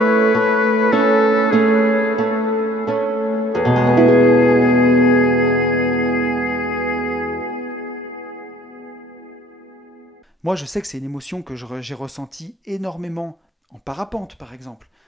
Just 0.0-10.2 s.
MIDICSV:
0, 0, Header, 1, 3, 480
1, 0, Start_track
1, 0, Key_signature, 4, "major"
1, 0, Tempo, 1140684
1, 384, Tempo, 1244813
1, 864, Tempo, 1379310
1, 1343, Time_signature, 12, 3, 24, 8
1, 1344, Tempo, 1295896
1, 2784, Tempo, 1327434
1, 3799, End_track
2, 0, Start_track
2, 0, Title_t, "Oboe"
2, 0, Program_c, 0, 68
2, 0, Note_on_c, 0, 71, 60
2, 388, Note_on_c, 0, 69, 55
2, 394, Note_off_c, 0, 71, 0
2, 615, Note_on_c, 0, 68, 49
2, 621, Note_off_c, 0, 69, 0
2, 863, Note_off_c, 0, 68, 0
2, 1345, Note_on_c, 0, 68, 39
2, 2767, Note_off_c, 0, 68, 0
2, 3799, End_track
3, 0, Start_track
3, 0, Title_t, "Nylon-string guitar"
3, 0, Program_c, 1, 24
3, 0, Note_on_c, 1, 57, 41
3, 141, Note_off_c, 1, 57, 0
3, 146, Note_on_c, 1, 57, 37
3, 369, Note_off_c, 1, 57, 0
3, 388, Note_on_c, 1, 57, 34
3, 390, Note_on_c, 1, 61, 40
3, 603, Note_off_c, 1, 57, 0
3, 603, Note_off_c, 1, 61, 0
3, 620, Note_on_c, 1, 57, 33
3, 622, Note_on_c, 1, 61, 33
3, 850, Note_off_c, 1, 57, 0
3, 851, Note_off_c, 1, 61, 0
3, 873, Note_on_c, 1, 57, 31
3, 1096, Note_off_c, 1, 57, 0
3, 1113, Note_on_c, 1, 57, 25
3, 1116, Note_on_c, 1, 61, 28
3, 1333, Note_off_c, 1, 57, 0
3, 1335, Note_off_c, 1, 61, 0
3, 1348, Note_on_c, 1, 40, 35
3, 1386, Note_on_c, 1, 47, 28
3, 1427, Note_on_c, 1, 56, 30
3, 1467, Note_on_c, 1, 59, 29
3, 1505, Note_on_c, 1, 64, 30
3, 1546, Note_on_c, 1, 68, 31
3, 2770, Note_off_c, 1, 40, 0
3, 2808, Note_off_c, 1, 47, 0
3, 2848, Note_off_c, 1, 56, 0
3, 2887, Note_off_c, 1, 59, 0
3, 2924, Note_off_c, 1, 64, 0
3, 2964, Note_off_c, 1, 68, 0
3, 3799, End_track
0, 0, End_of_file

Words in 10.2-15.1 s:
Moi, je sais que c'est une émotion que j'ai ressentie énormément en parapente, par exemple.